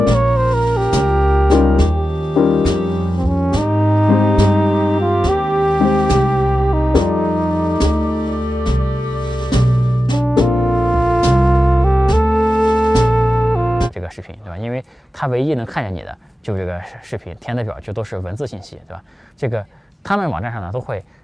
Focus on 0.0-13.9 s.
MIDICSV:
0, 0, Header, 1, 6, 480
1, 0, Start_track
1, 0, Tempo, 858369
1, 39, Time_signature, 4, 2, 24, 8
1, 7773, End_track
2, 0, Start_track
2, 0, Title_t, "Flugelhorn"
2, 0, Program_c, 0, 56
2, 0, Note_on_c, 0, 74, 76
2, 82, Note_on_c, 0, 73, 83
2, 90, Note_off_c, 0, 74, 0
2, 204, Note_on_c, 0, 72, 76
2, 212, Note_off_c, 0, 73, 0
2, 303, Note_on_c, 0, 70, 77
2, 311, Note_off_c, 0, 72, 0
2, 429, Note_on_c, 0, 67, 77
2, 438, Note_off_c, 0, 70, 0
2, 1156, Note_off_c, 0, 67, 0
2, 1775, Note_on_c, 0, 60, 53
2, 1831, Note_on_c, 0, 61, 75
2, 1839, Note_off_c, 0, 60, 0
2, 1997, Note_on_c, 0, 63, 88
2, 2006, Note_off_c, 0, 61, 0
2, 2782, Note_off_c, 0, 63, 0
2, 2799, Note_on_c, 0, 65, 75
2, 2955, Note_on_c, 0, 67, 93
2, 2963, Note_off_c, 0, 65, 0
2, 3765, Note_on_c, 0, 63, 72
2, 3773, Note_off_c, 0, 67, 0
2, 4703, Note_off_c, 0, 63, 0
2, 5655, Note_on_c, 0, 62, 71
2, 5821, Note_on_c, 0, 65, 90
2, 5830, Note_off_c, 0, 62, 0
2, 6623, Note_on_c, 0, 67, 80
2, 6631, Note_off_c, 0, 65, 0
2, 6783, Note_on_c, 0, 69, 94
2, 6791, Note_off_c, 0, 67, 0
2, 7580, Note_on_c, 0, 65, 76
2, 7589, Note_off_c, 0, 69, 0
2, 7773, Note_off_c, 0, 65, 0
2, 7773, End_track
3, 0, Start_track
3, 0, Title_t, "Grand piano"
3, 0, Program_c, 1, 0
3, 0, Control_c, 1, 64, 127
3, 47, Control_c, 1, 64, 0
3, 132, Control_c, 1, 64, 127
3, 840, Note_on_c, 1, 55, 76
3, 840, Note_on_c, 1, 61, 68
3, 844, Note_on_c, 1, 63, 70
3, 845, Note_on_c, 1, 65, 65
3, 846, Note_on_c, 1, 70, 79
3, 984, Note_off_c, 1, 55, 0
3, 984, Note_off_c, 1, 61, 0
3, 986, Note_off_c, 1, 63, 0
3, 987, Note_off_c, 1, 65, 0
3, 987, Note_off_c, 1, 70, 0
3, 1007, Control_c, 1, 64, 0
3, 1116, Control_c, 1, 64, 127
3, 1318, Note_on_c, 1, 55, 66
3, 1320, Note_on_c, 1, 61, 62
3, 1321, Note_on_c, 1, 63, 57
3, 1321, Note_on_c, 1, 65, 59
3, 1323, Note_on_c, 1, 70, 69
3, 1467, Note_off_c, 1, 55, 0
3, 1468, Note_off_c, 1, 61, 0
3, 1469, Note_off_c, 1, 63, 0
3, 1469, Note_off_c, 1, 65, 0
3, 1470, Note_off_c, 1, 70, 0
3, 1980, Control_c, 1, 64, 0
3, 2063, Control_c, 1, 64, 127
3, 2283, Note_on_c, 1, 56, 61
3, 2286, Note_on_c, 1, 60, 53
3, 2289, Note_on_c, 1, 63, 54
3, 2291, Note_on_c, 1, 67, 53
3, 2291, Note_on_c, 1, 72, 65
3, 2431, Note_off_c, 1, 56, 0
3, 2433, Note_off_c, 1, 60, 0
3, 2434, Note_off_c, 1, 63, 0
3, 2435, Note_off_c, 1, 67, 0
3, 2435, Note_off_c, 1, 72, 0
3, 3242, Note_on_c, 1, 56, 52
3, 3243, Note_on_c, 1, 60, 47
3, 3244, Note_on_c, 1, 63, 48
3, 3246, Note_on_c, 1, 67, 47
3, 3248, Note_on_c, 1, 72, 59
3, 3390, Note_off_c, 1, 56, 0
3, 3391, Note_off_c, 1, 60, 0
3, 3391, Note_off_c, 1, 63, 0
3, 3392, Note_off_c, 1, 67, 0
3, 3393, Note_off_c, 1, 72, 0
3, 3879, Note_on_c, 1, 55, 55
3, 3881, Note_on_c, 1, 74, 51
3, 3883, Note_on_c, 1, 63, 50
3, 3883, Note_on_c, 1, 65, 50
3, 3885, Note_on_c, 1, 69, 57
3, 3896, Control_c, 1, 64, 0
3, 3996, Control_c, 1, 64, 127
3, 4170, Note_off_c, 1, 55, 0
3, 4171, Note_off_c, 1, 74, 0
3, 4172, Note_off_c, 1, 63, 0
3, 4172, Note_off_c, 1, 65, 0
3, 4173, Note_off_c, 1, 69, 0
3, 5794, Note_on_c, 1, 53, 52
3, 5795, Note_on_c, 1, 58, 48
3, 5795, Note_on_c, 1, 60, 51
3, 5798, Note_on_c, 1, 62, 50
3, 5798, Note_on_c, 1, 69, 55
3, 5809, Control_c, 1, 64, 0
3, 5892, Control_c, 1, 64, 127
3, 6083, Note_off_c, 1, 53, 0
3, 6084, Note_off_c, 1, 58, 0
3, 6084, Note_off_c, 1, 60, 0
3, 6085, Note_off_c, 1, 62, 0
3, 6085, Note_off_c, 1, 69, 0
3, 7723, Control_c, 1, 64, 0
3, 7773, End_track
4, 0, Start_track
4, 0, Title_t, "Saxophone section"
4, 0, Program_c, 2, 65
4, 0, Note_on_c, 2, 53, 64
4, 0, Note_on_c, 2, 58, 58
4, 45, Note_on_c, 2, 61, 56
4, 46, Note_on_c, 2, 70, 70
4, 977, Note_off_c, 2, 58, 0
4, 989, Note_off_c, 2, 61, 0
4, 993, Note_off_c, 2, 70, 0
4, 993, Note_on_c, 2, 63, 61
4, 996, Note_on_c, 2, 61, 60
4, 998, Note_on_c, 2, 67, 73
4, 1870, Note_off_c, 2, 53, 0
4, 1870, Note_off_c, 2, 61, 0
4, 1870, Note_off_c, 2, 63, 0
4, 1870, Note_off_c, 2, 67, 0
4, 1965, Note_on_c, 2, 67, 66
4, 1967, Note_on_c, 2, 60, 53
4, 1972, Note_on_c, 2, 51, 53
4, 3866, Note_off_c, 2, 67, 0
4, 3867, Note_off_c, 2, 60, 0
4, 3869, Note_off_c, 2, 51, 0
4, 3883, Note_on_c, 2, 67, 66
4, 3886, Note_on_c, 2, 74, 57
4, 3887, Note_on_c, 2, 57, 55
4, 5697, Note_off_c, 2, 57, 0
4, 5697, Note_off_c, 2, 67, 0
4, 5697, Note_off_c, 2, 74, 0
4, 5792, Note_on_c, 2, 60, 57
4, 5794, Note_on_c, 2, 50, 61
4, 5794, Note_on_c, 2, 58, 53
4, 5794, Note_on_c, 2, 69, 64
4, 7694, Note_off_c, 2, 58, 0
4, 7694, Note_off_c, 2, 69, 0
4, 7709, Note_on_c, 2, 58, 53
4, 7711, Note_on_c, 2, 79, 65
4, 7773, Note_off_c, 2, 50, 0
4, 7773, Note_off_c, 2, 58, 0
4, 7773, Note_off_c, 2, 60, 0
4, 7773, Note_off_c, 2, 79, 0
4, 7773, End_track
5, 0, Start_track
5, 0, Title_t, "Upright bass"
5, 0, Program_c, 3, 32
5, 37, Note_on_c, 3, 34, 78
5, 503, Note_off_c, 3, 34, 0
5, 518, Note_on_c, 3, 37, 85
5, 985, Note_off_c, 3, 37, 0
5, 1000, Note_on_c, 3, 39, 85
5, 1471, Note_off_c, 3, 39, 0
5, 1481, Note_on_c, 3, 41, 80
5, 1955, Note_off_c, 3, 41, 0
5, 1978, Note_on_c, 3, 44, 73
5, 2440, Note_off_c, 3, 44, 0
5, 2447, Note_on_c, 3, 43, 70
5, 2913, Note_off_c, 3, 43, 0
5, 2929, Note_on_c, 3, 39, 72
5, 3395, Note_off_c, 3, 39, 0
5, 3408, Note_on_c, 3, 36, 78
5, 3873, Note_off_c, 3, 36, 0
5, 3884, Note_on_c, 3, 41, 72
5, 4350, Note_off_c, 3, 41, 0
5, 4368, Note_on_c, 3, 38, 75
5, 4831, Note_off_c, 3, 38, 0
5, 4847, Note_on_c, 3, 36, 71
5, 5311, Note_off_c, 3, 36, 0
5, 5331, Note_on_c, 3, 35, 81
5, 5791, Note_off_c, 3, 35, 0
5, 5806, Note_on_c, 3, 34, 70
5, 6267, Note_off_c, 3, 34, 0
5, 6288, Note_on_c, 3, 36, 78
5, 6748, Note_off_c, 3, 36, 0
5, 6761, Note_on_c, 3, 38, 77
5, 7224, Note_off_c, 3, 38, 0
5, 7239, Note_on_c, 3, 34, 77
5, 7704, Note_off_c, 3, 34, 0
5, 7719, Note_on_c, 3, 46, 73
5, 7773, Note_off_c, 3, 46, 0
5, 7773, End_track
6, 0, Start_track
6, 0, Title_t, "Drums"
6, 37, Note_on_c, 9, 25, 46
6, 37, Note_on_c, 9, 38, 37
6, 93, Note_off_c, 9, 38, 0
6, 518, Note_on_c, 9, 38, 58
6, 518, Note_on_c, 9, 44, 57
6, 574, Note_off_c, 9, 38, 0
6, 574, Note_off_c, 9, 44, 0
6, 838, Note_on_c, 9, 38, 35
6, 894, Note_off_c, 9, 38, 0
6, 998, Note_off_c, 9, 25, 0
6, 998, Note_on_c, 9, 25, 48
6, 998, Note_on_c, 9, 38, 40
6, 1054, Note_off_c, 9, 38, 0
6, 1486, Note_on_c, 9, 38, 57
6, 1486, Note_on_c, 9, 44, 50
6, 1542, Note_off_c, 9, 38, 0
6, 1542, Note_off_c, 9, 44, 0
6, 1809, Note_on_c, 9, 36, 48
6, 1865, Note_off_c, 9, 36, 0
6, 1971, Note_off_c, 9, 25, 0
6, 1971, Note_on_c, 9, 25, 38
6, 1971, Note_on_c, 9, 38, 35
6, 2027, Note_off_c, 9, 38, 0
6, 2451, Note_on_c, 9, 38, 52
6, 2451, Note_on_c, 9, 44, 45
6, 2507, Note_off_c, 9, 38, 0
6, 2507, Note_off_c, 9, 44, 0
6, 2929, Note_off_c, 9, 25, 0
6, 2929, Note_on_c, 9, 25, 40
6, 2929, Note_on_c, 9, 38, 35
6, 2985, Note_off_c, 9, 38, 0
6, 3407, Note_on_c, 9, 38, 50
6, 3407, Note_on_c, 9, 44, 50
6, 3463, Note_off_c, 9, 38, 0
6, 3463, Note_off_c, 9, 44, 0
6, 3884, Note_off_c, 9, 25, 0
6, 3884, Note_on_c, 9, 25, 43
6, 3884, Note_on_c, 9, 38, 38
6, 3940, Note_off_c, 9, 38, 0
6, 4363, Note_on_c, 9, 38, 52
6, 4363, Note_on_c, 9, 44, 48
6, 4418, Note_off_c, 9, 38, 0
6, 4418, Note_off_c, 9, 44, 0
6, 4840, Note_off_c, 9, 25, 0
6, 4840, Note_on_c, 9, 25, 40
6, 4840, Note_on_c, 9, 38, 36
6, 4896, Note_off_c, 9, 38, 0
6, 5322, Note_on_c, 9, 38, 50
6, 5322, Note_on_c, 9, 44, 45
6, 5378, Note_off_c, 9, 38, 0
6, 5378, Note_off_c, 9, 44, 0
6, 5640, Note_on_c, 9, 38, 32
6, 5696, Note_off_c, 9, 38, 0
6, 5797, Note_off_c, 9, 25, 0
6, 5797, Note_on_c, 9, 25, 44
6, 5797, Note_on_c, 9, 38, 37
6, 5852, Note_off_c, 9, 38, 0
6, 6117, Note_on_c, 9, 36, 47
6, 6173, Note_off_c, 9, 36, 0
6, 6278, Note_on_c, 9, 38, 53
6, 6278, Note_on_c, 9, 44, 57
6, 6334, Note_off_c, 9, 38, 0
6, 6334, Note_off_c, 9, 44, 0
6, 6757, Note_off_c, 9, 25, 0
6, 6757, Note_on_c, 9, 25, 46
6, 6757, Note_on_c, 9, 38, 37
6, 6813, Note_off_c, 9, 38, 0
6, 7240, Note_on_c, 9, 38, 53
6, 7240, Note_on_c, 9, 44, 45
6, 7296, Note_off_c, 9, 38, 0
6, 7296, Note_off_c, 9, 44, 0
6, 7719, Note_off_c, 9, 25, 0
6, 7719, Note_on_c, 9, 25, 38
6, 7719, Note_on_c, 9, 38, 37
6, 7773, Note_off_c, 9, 25, 0
6, 7773, Note_off_c, 9, 38, 0
6, 7773, End_track
0, 0, End_of_file